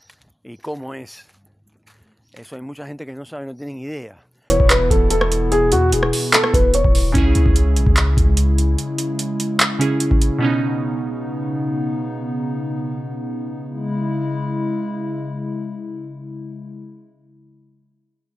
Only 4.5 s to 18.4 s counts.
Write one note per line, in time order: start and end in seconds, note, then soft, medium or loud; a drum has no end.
4.50 7.12 B2 medium
4.50 7.10 E3 medium
4.50 7.12 B3 medium
4.50 7.11 E4 medium
4.50 7.12 B4 medium
4.50 4.66 C#5 medium
4.60 4.89 E1 loud
4.60 kick loud
4.70 4.86 B4 medium
4.70 clap loud
4.70 closed hi-hat medium
4.90 5.74 E1 loud
4.90 5.07 A4 medium
4.90 kick loud
4.90 closed hi-hat medium
5.10 5.49 A4 medium
5.10 closed hi-hat loud
5.21 cross-stick loud
5.32 closed hi-hat medium
5.52 5.68 G#4 loud
5.52 closed hi-hat medium
5.72 5.94 E2 loud
5.72 5.89 F#4 medium
5.72 closed hi-hat medium
5.92 6.12 E1 loud
5.92 6.31 G#4 medium
5.92 closed hi-hat medium
6.03 cross-stick medium
6.13 open hi-hat medium
6.33 6.50 A4 loud
6.33 clap loud
6.33 closed hi-hat medium
6.44 cross-stick loud
6.54 6.83 E1 loud
6.54 6.70 B4 medium
6.54 kick loud
6.54 closed hi-hat medium
6.74 7.13 C#5 medium
6.74 closed hi-hat loud
6.84 7.14 D#1 loud
6.84 kick loud
6.95 open hi-hat medium
7.12 7.35 C#2 loud
7.12 9.75 C#3 medium
7.12 10.38 C#3 medium
7.12 10.38 G#3 medium
7.12 9.76 C#4 medium
7.12 10.38 E4 medium
7.12 9.77 E4 medium
7.12 kick loud
7.12 closed hi-hat medium
7.18 9.78 G#4 medium
7.35 7.45 C#2 loud
7.35 closed hi-hat medium
7.46 7.78 C#2 loud
7.46 kick medium
7.56 closed hi-hat medium
7.76 7.86 B1 loud
7.76 closed hi-hat medium
7.87 8.16 C#2 loud
7.87 kick loud
7.97 clap loud
7.97 closed hi-hat medium
8.17 8.76 C#2 loud
8.17 kick medium
8.17 closed hi-hat medium
8.37 closed hi-hat loud
8.58 closed hi-hat medium
8.78 closed hi-hat medium
8.98 closed hi-hat medium
9.19 closed hi-hat medium
9.40 closed hi-hat medium
9.60 clap loud
9.60 closed hi-hat medium
9.79 10.41 C#3 soft
9.79 10.41 C#4 soft
9.79 10.42 E4 soft
9.79 10.42 G#4 medium
9.79 closed hi-hat medium
10.00 closed hi-hat medium
10.11 kick loud
10.22 closed hi-hat medium
10.38 13.63 B2 medium
10.38 13.65 C#3 medium
10.38 13.64 B3 medium
10.38 13.65 B3 medium
10.38 13.65 C#4 medium
10.38 13.65 D#4 medium
10.44 13.65 D#4 medium
13.68 16.83 C#3 medium
13.68 16.83 G#3 medium
13.68 16.83 E4 medium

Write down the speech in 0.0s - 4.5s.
y cómo es. Eso hay mucha gente que no sabe, no tienen idea.